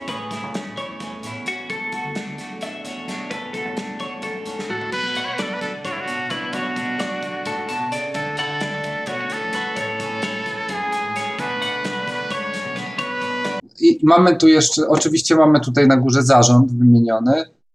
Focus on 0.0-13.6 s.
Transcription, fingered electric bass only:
0.07 0.43 A1 medium
0.43 0.61 C#2 medium
0.66 0.75 A1 medium
0.90 1.17 E2 medium
1.23 1.33 A2 medium
1.45 1.69 A1 medium
1.69 1.97 E1 medium
2.04 2.13 D2 medium
2.26 2.36 D2 medium
2.50 2.78 B1 medium
2.84 2.94 E1 medium
3.07 3.17 B1 medium
3.31 3.65 E1 medium
3.65 3.84 A1 medium
3.89 3.98 E1 medium
4.11 4.39 B1 medium
4.46 4.55 E2 medium
4.69 4.88 A1 medium
4.93 5.16 B1 medium
5.15 5.34 B2 medium
5.39 5.57 B1 loud
5.61 5.71 B1 loud
5.85 6.04 G#2 medium
6.18 6.37 B2 medium
6.53 6.78 B1 medium
6.76 6.95 B2 medium
6.99 7.18 B1 medium
7.23 7.32 B1 loud
7.46 7.65 G#2 medium
7.80 7.99 B2 medium
8.14 8.40 D2 medium
8.39 8.57 D3 medium
8.61 8.80 D2 loud
8.84 8.93 D2 loud
9.07 9.25 B2 medium
9.44 9.62 A#1 medium
9.77 10.01 A1 medium
9.99 10.18 A2 medium
10.22 10.41 A1 medium
10.46 10.55 A1 loud
10.69 10.87 F#2 medium
11.03 11.21 A1 medium
11.38 11.63 B1 medium
11.61 11.79 B2 medium
11.84 12.02 B1 loud
12.07 12.16 B1 medium
12.30 12.48 G#2 medium
12.65 12.83 B2 medium
12.99 13.23 B1 medium
13.22 13.40 B2 medium
13.44 13.60 B1 loud

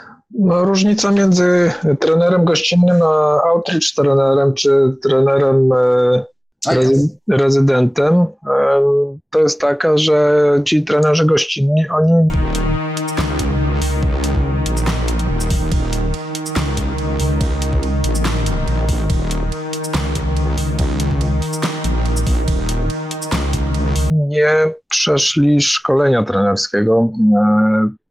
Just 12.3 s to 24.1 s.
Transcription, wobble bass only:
12.34 12.74 D#1 loud
13.18 13.80 C#2 loud
13.81 14.64 C#2 loud
14.66 15.28 A#1 loud
15.29 15.70 D#1 loud
15.72 16.12 D#1 loud
16.56 17.18 C#2 loud
17.19 18.02 C#2 loud
18.04 18.66 A#1 loud
18.67 19.08 A#1 loud
19.10 19.50 D#1 loud
19.94 20.56 C#2 loud
20.58 21.41 C#2 loud
21.84 22.25 A#1 medium
22.27 22.46 A#1 loud
22.48 22.88 D#1 loud
23.32 23.94 C#2 loud
23.96 24.10 C#2 loud

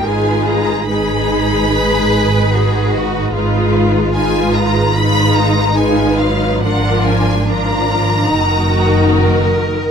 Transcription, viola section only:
0.07 0.88 G#3 medium
0.07 0.89 D#4 medium
0.89 3.31 G#3 medium
0.89 3.31 D#4 medium
3.35 4.15 G#3 medium
3.35 4.15 D#4 medium
4.17 4.96 G#3 medium
4.17 4.97 D#4 medium
4.97 5.77 G#3 medium
4.97 5.77 D#4 medium
5.78 6.20 G#3 medium
5.78 6.61 D#4 medium
6.21 6.62 F#3 medium
6.61 7.44 F3 medium
6.61 7.44 D4 medium
7.45 8.27 F3 medium
7.45 8.27 D4 medium
8.28 9.91 D#3 medium
8.28 9.91 D#4 medium

